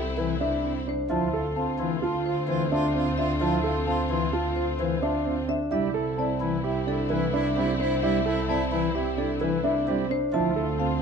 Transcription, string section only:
Already playing: C4 E4
1.10 C4 F4
5.72 C4 E4
10.33 C4 F4

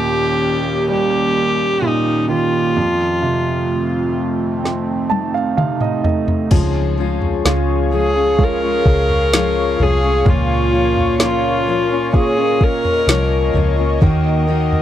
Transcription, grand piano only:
Already playing: D#2 A#2
0.89 G3
1.82 A#2
2.29 D#3
2.76 F2
3.23 C3
4.64 C4
5.10 A5
5.34 F5
5.57 C3 F5
5.81 D#5
6.04 A3 D#5
6.52 F3
7.45 G#3 C#4 F4
8.38 G#3 C#4 F4
10.25 A#2
11.19 A#3 C#4 F4
12.13 A#3 C#4 F4
14.02 D#3

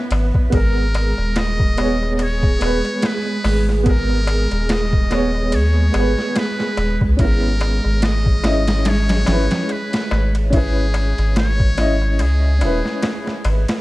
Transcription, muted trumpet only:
Already playing: B4
0.55 A#4
1.38 D#5
2.16 D#5
2.23 C#5
3.06 B4
3.89 A#4
4.73 D#5
5.55 C#5
6.38 B4
7.22 A#4
8.04 D#5
8.89 C#5
9.72 B4
10.55 G#4
11.38 C#5
12.22 G#4

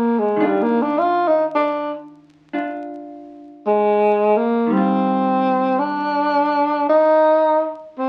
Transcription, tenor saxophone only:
Already playing: A#3
0.19 G#3
0.45 G3
0.62 A#3
0.82 D4
0.99 F4
1.28 D#4
1.55 D4
3.66 G#3
4.37 A#3
4.73 C4
5.79 D4
6.89 D#4
7.97 C4

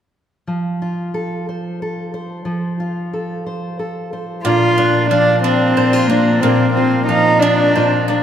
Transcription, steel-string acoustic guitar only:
0.47 F3
0.82 F4
1.14 A4
1.49 C5
1.82 A4
2.14 C5
2.45 F3
2.80 F4
3.13 A4
3.46 C5
3.79 A4
4.13 C5
4.45 A#2 D4
4.79 D4
5.11 F3 D4
5.77 A#2 D4
5.93 F4
6.11 D4
6.43 A#2 A#4
6.77 F4
7.08 F3
7.76 A#2 F4
8.10 D4

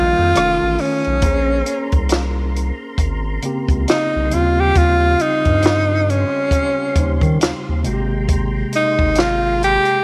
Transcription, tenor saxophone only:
Already playing: F4
0.81 C#4
3.90 D#4
4.34 F4
4.60 G4
4.77 F4
5.22 D#4
6.10 C#4
8.76 D#4
9.20 F4
9.64 G4

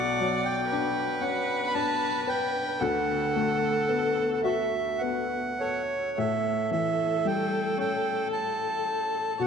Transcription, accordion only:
Already playing: F#5
0.45 G5
1.21 F#5
1.66 B5
1.74 A5
2.29 G5
2.80 F#5
4.33 F#5
4.43 E5
4.98 F#5
5.60 C#5
6.18 E5
6.72 E5
7.27 G5
7.80 G5
8.32 A5
9.41 F#5

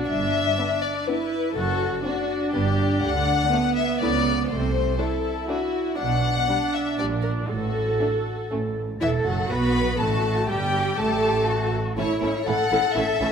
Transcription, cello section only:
0.09 G2
1.55 F#2
2.53 G2
3.03 D3
4.01 C#3
4.50 C3
5.99 B2
6.98 A#2
7.49 A2
8.51 A2
9.01 A4
9.51 F#4
10.00 F#4
10.50 G4
11.49 F#4
11.98 E4
12.47 A4

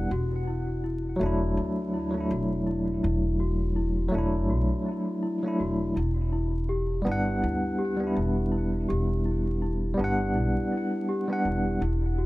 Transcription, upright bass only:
0.11 E1
1.21 E1
1.57 D2
2.31 E1
3.04 E1
4.14 E1
4.51 B1
5.60 E1
5.97 E1
7.06 G1
7.43 D2
8.16 E1
8.90 E1
9.99 G1
10.35 B1
11.45 E1
11.82 E1

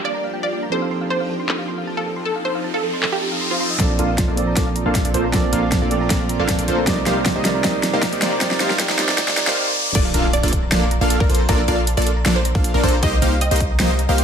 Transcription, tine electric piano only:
Already playing: G3 D4 F4 A4 A#4
0.70 F3 C4 D#4 G4
0.74 A4
3.78 A#2 F3 C4 A4 D5
4.36 A#2 F3 C4 A4 D5
5.32 A#2 F3 C4 A4 D5
5.90 A#2 F3 C4 A4 D5
6.85 C3 G3 D#4 A#4 D5
7.44 C3 G3 D#4 A#4 D5
8.39 C3 G3 D#4 A#4
8.43 D5
8.98 C3 G3 D#4 A#4 D5

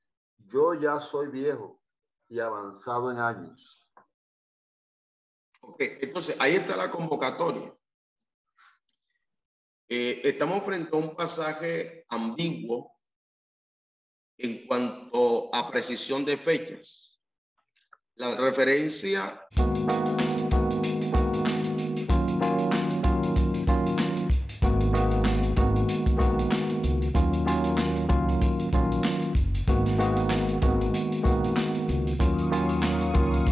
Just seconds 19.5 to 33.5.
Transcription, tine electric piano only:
19.58 D#3 G#3 A#3 B3 F#4
19.87 D#3 G#3 A#3 B3 F#4
20.51 D#3 G#3 A#3 B3 F#4
21.12 D#3 G#3 A#3 B3 F#4
22.09 D#3 F#3 A#3 C#4 F4
22.40 D#3 F#3 A#3 C#4 F4
23.03 D#3 F#3 A#3 C#4 F4
23.67 D#3 F#3 A#3 C#4 F4
24.63 D#3 G#3 A#3 B3 F#4
24.93 D#3 G#3 A#3 B3 F#4
25.57 D#3 G#3 A#3 B3 F#4
26.17 D#3 G#3 A#3 B3 F#4
27.14 D#3 F#3 A#3 C#4 F4
27.46 D#3 F#3 A#3 C#4 F4
28.08 D#3 F#3 A#3 C#4 F4
28.73 D#3 F#3 A#3 C#4 F4
29.68 D#3 G#3 A#3 B3 F#4
29.98 D#3 G#3 A#3 B3 F#4
30.62 D#3 G#3 A#3 B3 F#4
31.23 D#3 G#3 A#3 B3 F#4
32.19 D#3 F#3 A#3 C#4 F4
32.51 D#3 F#3 A#3 C#4 F4
33.13 D#3 F#3 A#3 C#4 F4

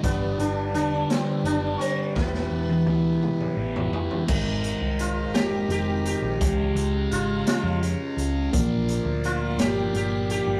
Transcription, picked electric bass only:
0.04 G1
0.38 G1
0.74 E1
1.44 F#1
2.16 E1
2.51 E1
2.86 D2
3.57 A1
4.28 G#1
4.81 C2
5.34 F1
5.69 F1
6.22 A#1
6.41 C#2
6.75 C#2
7.11 G#1
7.64 F2
8.17 C#2
8.53 A#1
9.05 D2
9.58 G1
9.93 G1
10.47 G1

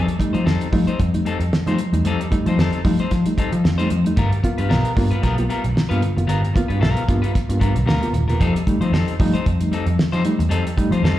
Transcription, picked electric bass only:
0.20 muted picked electric bass stroke
0.34 F3
0.46 F2
0.73 F3
1.00 F2
1.40 F2
1.67 F3
1.93 E2
2.05 F2
2.32 muted picked electric bass stroke
2.46 F3
2.58 F2
2.85 F3
3.11 F3
3.38 muted picked electric bass stroke
3.53 F3
3.65 F2
3.91 F2
4.17 G1
4.44 muted picked electric bass stroke
4.59 G2
4.70 B1
4.97 G2
5.24 B1
5.65 B1
5.91 G2
6.17 F#1
6.28 G1
6.55 muted picked electric bass stroke
6.70 G2
6.81 B1
7.09 G2
7.49 G2
7.61 G2
7.76 B1
7.86 D2
8.13 D#1
8.28 E1
8.41 F2
8.67 muted picked electric bass stroke
8.81 F3
8.92 F2
9.20 F3
9.47 F2
9.86 F2
10.13 F3
10.39 E2
10.50 F2
10.78 muted picked electric bass stroke
10.91 F3
11.03 F2

